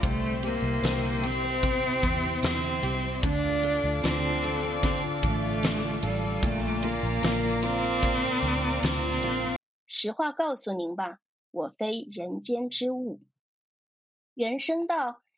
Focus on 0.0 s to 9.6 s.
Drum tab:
RD |xxxxxxxx|xxxxxxxx|xxxxxxxx|
SD |--o---o-|--o---o-|--o---o-|
BD |o---oo--|o---oo--|o---o---|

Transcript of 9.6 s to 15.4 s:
：“实话告诉您吧，我非人间之物。”原生道